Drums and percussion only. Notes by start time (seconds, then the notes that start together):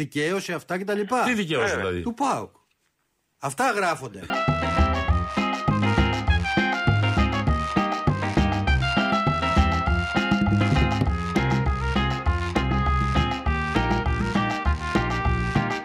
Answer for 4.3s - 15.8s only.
4.33 bombo rim, short guiro
4.48 bombo rim, low conga, long guiro
4.78 bombo low, bombo rim, high conga, short guiro
4.93 bombo rim, short guiro
5.08 bombo low, bombo rim, long guiro
5.37 bombo rim, high conga, short guiro
5.53 bombo rim, short guiro
5.68 bombo rim, low conga, long guiro
5.98 bombo low, bombo rim, high conga, low conga, short guiro
6.13 bombo rim, short guiro
6.27 bombo low, bombo rim, long guiro
6.57 bombo rim, high conga, short guiro
6.72 bombo rim, short guiro
6.87 bombo rim, low conga, long guiro
7.17 bombo low, bombo rim, high conga, short guiro
7.32 bombo rim, short guiro
7.47 bombo low, bombo rim, low conga, long guiro
7.77 bombo rim, high conga, short guiro
7.92 bombo rim, short guiro
8.07 bombo rim, low conga, long guiro
8.37 bombo low, bombo rim, high conga, low conga, short guiro
8.52 bombo rim, short guiro
8.67 bombo low, bombo rim, long guiro
8.97 bombo rim, high conga, short guiro
9.12 bombo rim, high conga, short guiro
9.27 bombo rim, low conga, long guiro
9.57 bombo low, bombo rim, high conga, short guiro
9.72 bombo rim, short guiro
9.86 bombo low, bombo rim, long guiro
10.16 bombo rim, high conga, short guiro
10.31 bombo rim, high conga, short guiro
10.41 high conga
10.46 bombo rim, long guiro
10.52 high conga
10.61 high conga
10.71 low conga
10.76 bombo low, bombo rim, short guiro
10.81 low conga
10.91 bombo rim, short guiro
11.01 low conga
11.05 bombo low, bombo rim, high conga, long guiro
11.35 bombo rim, high conga, short guiro
11.50 bombo rim, high conga, short guiro
11.66 bombo low, bombo rim, high conga, long guiro
11.96 bombo rim, high conga, short guiro
12.10 bombo rim, short guiro
12.26 bombo low, bombo rim, high conga, long guiro
12.56 bombo rim, high conga, short guiro
12.71 bombo rim, high conga, short guiro
12.86 bombo low, bombo rim, high conga, long guiro
13.01 high conga
13.16 bombo low, bombo rim, high conga, low conga, short guiro
13.31 bombo rim, short guiro
13.46 bombo low, bombo rim, high conga, long guiro
13.76 bombo rim, high conga, short guiro
13.90 bombo rim, high conga, short guiro
14.06 bombo low, bombo rim, high conga, long guiro
14.20 high conga
14.35 bombo rim, high conga, short guiro
14.50 bombo rim, short guiro
14.65 bombo low, bombo rim, high conga, long guiro
14.95 bombo rim, high conga, short guiro
15.10 bombo rim, short guiro
15.25 bombo low, bombo rim, high conga, long guiro
15.55 bombo rim, high conga, low conga, short guiro
15.70 bombo rim, short guiro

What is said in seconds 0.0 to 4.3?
δικαίωση αυτά κτλ. Τι δικαίωση Ε, δηλαδή; Του ΠΑΟΚ. Αυτά γράφονται.